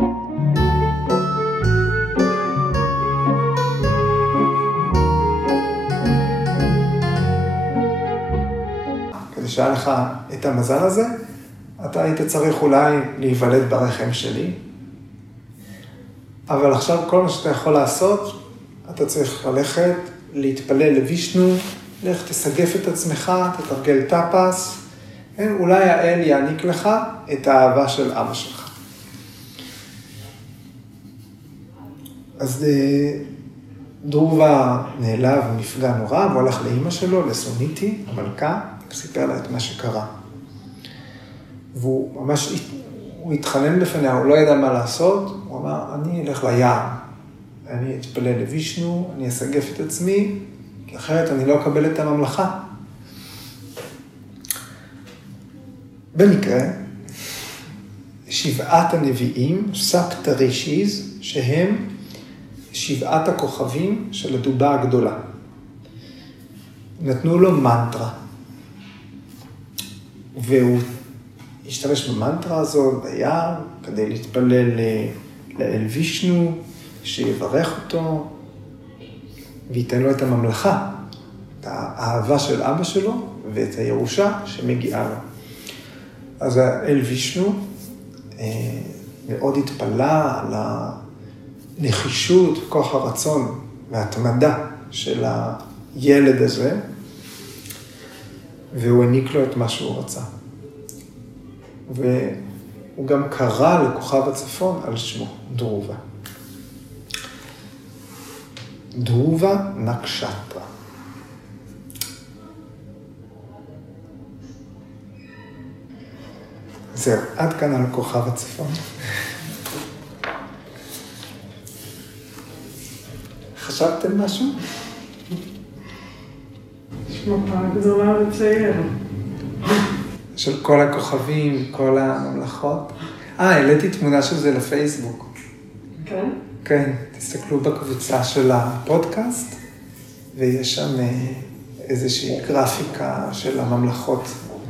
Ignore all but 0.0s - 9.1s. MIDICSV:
0, 0, Header, 1, 9, 480
1, 0, Start_track
1, 0, Key_signature, 6, "major"
1, 0, Tempo, 548948
1, 476, Time_signature, 4, 2, 24, 8
1, 5280, Tempo, 570342
1, 7874, End_track
2, 0, Start_track
2, 0, Title_t, "Flute"
2, 0, Program_c, 0, 73
2, 0, Note_on_c, 0, 82, 86
2, 224, Note_off_c, 0, 82, 0
2, 489, Note_on_c, 0, 81, 87
2, 926, Note_off_c, 0, 81, 0
2, 947, Note_on_c, 0, 88, 90
2, 1420, Note_on_c, 0, 90, 82
2, 1433, Note_off_c, 0, 88, 0
2, 1898, Note_off_c, 0, 90, 0
2, 1903, Note_on_c, 0, 86, 90
2, 2374, Note_off_c, 0, 86, 0
2, 2383, Note_on_c, 0, 85, 102
2, 3099, Note_on_c, 0, 83, 86
2, 3113, Note_off_c, 0, 85, 0
2, 3340, Note_off_c, 0, 83, 0
2, 3349, Note_on_c, 0, 85, 103
2, 4294, Note_off_c, 0, 85, 0
2, 4312, Note_on_c, 0, 82, 88
2, 4804, Note_on_c, 0, 80, 76
2, 4817, Note_off_c, 0, 82, 0
2, 5160, Note_off_c, 0, 80, 0
2, 5165, Note_on_c, 0, 78, 65
2, 5218, Note_off_c, 0, 78, 0
2, 5298, Note_on_c, 0, 80, 76
2, 5635, Note_off_c, 0, 80, 0
2, 5643, Note_on_c, 0, 78, 62
2, 5694, Note_off_c, 0, 78, 0
2, 5756, Note_on_c, 0, 80, 68
2, 6122, Note_on_c, 0, 77, 55
2, 6135, Note_off_c, 0, 80, 0
2, 6233, Note_off_c, 0, 77, 0
2, 6238, Note_on_c, 0, 78, 65
2, 7657, Note_off_c, 0, 78, 0
2, 7874, End_track
3, 0, Start_track
3, 0, Title_t, "Harpsichord"
3, 0, Program_c, 1, 6
3, 0, Note_on_c, 1, 70, 61
3, 206, Note_off_c, 1, 70, 0
3, 489, Note_on_c, 1, 69, 66
3, 925, Note_off_c, 1, 69, 0
3, 960, Note_on_c, 1, 76, 83
3, 1399, Note_off_c, 1, 76, 0
3, 1436, Note_on_c, 1, 78, 73
3, 1876, Note_off_c, 1, 78, 0
3, 1917, Note_on_c, 1, 74, 79
3, 2358, Note_off_c, 1, 74, 0
3, 2399, Note_on_c, 1, 73, 70
3, 3076, Note_off_c, 1, 73, 0
3, 3120, Note_on_c, 1, 71, 76
3, 3335, Note_off_c, 1, 71, 0
3, 3353, Note_on_c, 1, 73, 83
3, 4281, Note_off_c, 1, 73, 0
3, 4326, Note_on_c, 1, 70, 70
3, 4771, Note_off_c, 1, 70, 0
3, 4796, Note_on_c, 1, 68, 62
3, 5135, Note_off_c, 1, 68, 0
3, 5159, Note_on_c, 1, 66, 53
3, 5273, Note_off_c, 1, 66, 0
3, 5295, Note_on_c, 1, 68, 67
3, 5616, Note_off_c, 1, 68, 0
3, 5636, Note_on_c, 1, 66, 47
3, 5745, Note_off_c, 1, 66, 0
3, 5752, Note_on_c, 1, 68, 55
3, 6086, Note_off_c, 1, 68, 0
3, 6106, Note_on_c, 1, 65, 45
3, 6221, Note_off_c, 1, 65, 0
3, 6225, Note_on_c, 1, 66, 48
3, 7646, Note_off_c, 1, 66, 0
3, 7874, End_track
4, 0, Start_track
4, 0, Title_t, "Cello section"
4, 0, Program_c, 2, 48
4, 5, Note_on_c, 2, 65, 58
4, 74, Note_off_c, 2, 65, 0
4, 243, Note_on_c, 2, 63, 58
4, 474, Note_off_c, 2, 63, 0
4, 475, Note_on_c, 2, 66, 66
4, 711, Note_on_c, 2, 69, 65
4, 714, Note_off_c, 2, 66, 0
4, 781, Note_off_c, 2, 69, 0
4, 950, Note_on_c, 2, 71, 67
4, 1020, Note_off_c, 2, 71, 0
4, 1187, Note_on_c, 2, 69, 65
4, 1418, Note_on_c, 2, 66, 69
4, 1421, Note_off_c, 2, 69, 0
4, 1661, Note_off_c, 2, 66, 0
4, 1661, Note_on_c, 2, 69, 58
4, 1898, Note_off_c, 2, 69, 0
4, 1901, Note_on_c, 2, 68, 65
4, 2138, Note_off_c, 2, 68, 0
4, 2144, Note_on_c, 2, 66, 59
4, 2384, Note_off_c, 2, 66, 0
4, 2385, Note_on_c, 2, 70, 75
4, 2455, Note_off_c, 2, 70, 0
4, 2620, Note_on_c, 2, 68, 56
4, 2858, Note_off_c, 2, 68, 0
4, 2863, Note_on_c, 2, 70, 71
4, 3332, Note_off_c, 2, 70, 0
4, 3350, Note_on_c, 2, 68, 73
4, 4295, Note_off_c, 2, 68, 0
4, 4309, Note_on_c, 2, 66, 63
4, 4379, Note_off_c, 2, 66, 0
4, 4549, Note_on_c, 2, 68, 64
4, 5265, Note_off_c, 2, 68, 0
4, 5281, Note_on_c, 2, 70, 61
4, 5742, Note_off_c, 2, 70, 0
4, 5752, Note_on_c, 2, 68, 55
4, 6223, Note_off_c, 2, 68, 0
4, 6231, Note_on_c, 2, 70, 56
4, 7874, Note_off_c, 2, 70, 0
4, 7874, End_track
5, 0, Start_track
5, 0, Title_t, "Violin section"
5, 0, Program_c, 3, 48
5, 11, Note_on_c, 3, 66, 60
5, 360, Note_off_c, 3, 66, 0
5, 956, Note_on_c, 3, 69, 61
5, 1308, Note_off_c, 3, 69, 0
5, 1905, Note_on_c, 3, 69, 66
5, 2262, Note_off_c, 3, 69, 0
5, 2872, Note_on_c, 3, 65, 63
5, 3224, Note_off_c, 3, 65, 0
5, 3834, Note_on_c, 3, 65, 61
5, 4190, Note_off_c, 3, 65, 0
5, 4797, Note_on_c, 3, 66, 63
5, 5158, Note_off_c, 3, 66, 0
5, 5293, Note_on_c, 3, 66, 52
5, 5637, Note_off_c, 3, 66, 0
5, 5764, Note_on_c, 3, 65, 50
5, 6115, Note_off_c, 3, 65, 0
5, 6730, Note_on_c, 3, 70, 53
5, 6951, Note_off_c, 3, 70, 0
5, 6977, Note_on_c, 3, 68, 47
5, 7044, Note_off_c, 3, 68, 0
5, 7212, Note_on_c, 3, 66, 43
5, 7280, Note_off_c, 3, 66, 0
5, 7457, Note_on_c, 3, 68, 51
5, 7874, Note_off_c, 3, 68, 0
5, 7874, End_track
6, 0, Start_track
6, 0, Title_t, "Violin section"
6, 0, Program_c, 4, 48
6, 1, Note_on_c, 4, 61, 63
6, 355, Note_off_c, 4, 61, 0
6, 953, Note_on_c, 4, 60, 61
6, 1306, Note_off_c, 4, 60, 0
6, 1905, Note_on_c, 4, 60, 68
6, 2262, Note_off_c, 4, 60, 0
6, 2874, Note_on_c, 4, 61, 62
6, 3225, Note_off_c, 4, 61, 0
6, 3819, Note_on_c, 4, 61, 65
6, 4183, Note_off_c, 4, 61, 0
6, 4794, Note_on_c, 4, 61, 62
6, 5156, Note_off_c, 4, 61, 0
6, 5286, Note_on_c, 4, 61, 56
6, 5633, Note_off_c, 4, 61, 0
6, 5751, Note_on_c, 4, 61, 52
6, 6108, Note_off_c, 4, 61, 0
6, 6721, Note_on_c, 4, 61, 46
6, 7081, Note_off_c, 4, 61, 0
6, 7680, Note_on_c, 4, 61, 43
6, 7874, Note_off_c, 4, 61, 0
6, 7874, End_track
7, 0, Start_track
7, 0, Title_t, "Harp"
7, 0, Program_c, 5, 46
7, 0, Note_on_c, 5, 51, 53
7, 0, Note_on_c, 5, 58, 42
7, 0, Note_on_c, 5, 61, 42
7, 0, Note_on_c, 5, 66, 43
7, 321, Note_on_c, 5, 50, 58
7, 359, Note_on_c, 5, 54, 47
7, 398, Note_on_c, 5, 60, 46
7, 418, Note_off_c, 5, 51, 0
7, 437, Note_off_c, 5, 58, 0
7, 439, Note_on_c, 5, 69, 45
7, 458, Note_off_c, 5, 61, 0
7, 1946, Note_off_c, 5, 66, 0
7, 2231, Note_on_c, 5, 49, 56
7, 2273, Note_on_c, 5, 56, 45
7, 2311, Note_on_c, 5, 61, 48
7, 2326, Note_off_c, 5, 50, 0
7, 2346, Note_off_c, 5, 54, 0
7, 2349, Note_on_c, 5, 65, 46
7, 2365, Note_off_c, 5, 60, 0
7, 2386, Note_off_c, 5, 69, 0
7, 4157, Note_on_c, 5, 51, 58
7, 4195, Note_on_c, 5, 54, 48
7, 4222, Note_off_c, 5, 61, 0
7, 4232, Note_on_c, 5, 61, 43
7, 4253, Note_off_c, 5, 49, 0
7, 4272, Note_on_c, 5, 70, 46
7, 4274, Note_off_c, 5, 56, 0
7, 4312, Note_off_c, 5, 65, 0
7, 5132, Note_on_c, 5, 49, 48
7, 5160, Note_off_c, 5, 54, 0
7, 5170, Note_on_c, 5, 54, 42
7, 5200, Note_off_c, 5, 61, 0
7, 5210, Note_on_c, 5, 61, 42
7, 5224, Note_off_c, 5, 51, 0
7, 5240, Note_off_c, 5, 70, 0
7, 5251, Note_on_c, 5, 70, 40
7, 5592, Note_off_c, 5, 49, 0
7, 5602, Note_on_c, 5, 49, 46
7, 5640, Note_on_c, 5, 53, 36
7, 5670, Note_off_c, 5, 61, 0
7, 5680, Note_on_c, 5, 61, 36
7, 5717, Note_off_c, 5, 54, 0
7, 5718, Note_on_c, 5, 68, 35
7, 5756, Note_off_c, 5, 70, 0
7, 6079, Note_on_c, 5, 42, 39
7, 6120, Note_on_c, 5, 54, 34
7, 6145, Note_off_c, 5, 61, 0
7, 6155, Note_on_c, 5, 61, 33
7, 6177, Note_off_c, 5, 49, 0
7, 6194, Note_on_c, 5, 70, 37
7, 6195, Note_off_c, 5, 53, 0
7, 6235, Note_off_c, 5, 68, 0
7, 7874, Note_off_c, 5, 42, 0
7, 7874, Note_off_c, 5, 54, 0
7, 7874, Note_off_c, 5, 61, 0
7, 7874, Note_off_c, 5, 70, 0
7, 7874, End_track
8, 0, Start_track
8, 0, Title_t, "Viola section"
8, 0, Program_c, 6, 48
8, 0, Note_on_c, 6, 58, 58
8, 350, Note_off_c, 6, 58, 0
8, 954, Note_on_c, 6, 54, 65
8, 1307, Note_off_c, 6, 54, 0
8, 1906, Note_on_c, 6, 54, 65
8, 2262, Note_off_c, 6, 54, 0
8, 2868, Note_on_c, 6, 56, 68
8, 3222, Note_off_c, 6, 56, 0
8, 3832, Note_on_c, 6, 56, 64
8, 4189, Note_off_c, 6, 56, 0
8, 4798, Note_on_c, 6, 54, 57
8, 5159, Note_off_c, 6, 54, 0
8, 5281, Note_on_c, 6, 58, 50
8, 5631, Note_off_c, 6, 58, 0
8, 5754, Note_on_c, 6, 56, 48
8, 6109, Note_off_c, 6, 56, 0
8, 6722, Note_on_c, 6, 58, 43
8, 7082, Note_off_c, 6, 58, 0
8, 7692, Note_on_c, 6, 58, 42
8, 7874, Note_off_c, 6, 58, 0
8, 7874, End_track
9, 0, Start_track
9, 0, Title_t, "Double bass section"
9, 0, Program_c, 7, 48
9, 481, Note_on_c, 7, 38, 67
9, 855, Note_off_c, 7, 38, 0
9, 1432, Note_on_c, 7, 33, 78
9, 1807, Note_off_c, 7, 33, 0
9, 2390, Note_on_c, 7, 37, 70
9, 2768, Note_off_c, 7, 37, 0
9, 3345, Note_on_c, 7, 32, 72
9, 3725, Note_off_c, 7, 32, 0
9, 4311, Note_on_c, 7, 39, 72
9, 4695, Note_off_c, 7, 39, 0
9, 5281, Note_on_c, 7, 37, 64
9, 5653, Note_off_c, 7, 37, 0
9, 5755, Note_on_c, 7, 37, 57
9, 6132, Note_off_c, 7, 37, 0
9, 6229, Note_on_c, 7, 42, 49
9, 6616, Note_off_c, 7, 42, 0
9, 7202, Note_on_c, 7, 37, 48
9, 7582, Note_off_c, 7, 37, 0
9, 7874, End_track
0, 0, End_of_file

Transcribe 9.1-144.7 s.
כדי שהיה לך את המזל הזה, אתה היית צריך אולי להיוולד ברחם שלי. אבל עכשיו כל מה שאתה יכול לעשות, אתה צריך ללכת, להתפלל לווישנו, לך תסגף את עצמך, תתרגל טאפס, כן? אולי האל יעניק לך את האהבה של אבא שלך. אז אה, דרובה נעלב ונפגע נורא, והוא הלך לאימא שלו, לסוניטי, המלכה, וסיפר לה את מה שקרה. והוא ממש, הוא התחנן בפניה, הוא לא ידע מה לעשות, הוא אמר, אני אלך ליער, אני אתפלל לווישנו, אני אסגף את עצמי, כי אחרת אני לא אקבל את הממלכה. במקרה, שבעת הנביאים, סבתא רישיז, שהם שבעת הכוכבים של הדובה הגדולה. נתנו לו מנטרה. והוא השתמש במנטרה הזאת ביער כדי להתפלל לאל וישנו, שיברך אותו וייתן לו את הממלכה, את האהבה של אבא שלו ואת הירושה שמגיעה לו. אז האל וישנו אה, מאוד התפלא על הנחישות, כוח הרצון והתמדה של הילד הזה, והוא העניק לו את מה שהוא רצה. והוא גם קרא לכוכב הצפון על שמו, דרובה. דרובה נקשטרה. זהו, עד כאן על כוכב הצפון. חשבתם משהו? נשמע פעם גדולה לצייר. של כל הכוכבים, כל הממלכות. אה, העליתי תמונה של זה לפייסבוק. כן? כן, תסתכלו בקבוצה של הפודקאסט, ויש שם אה, איזושהי גרפיקה של הממלכות,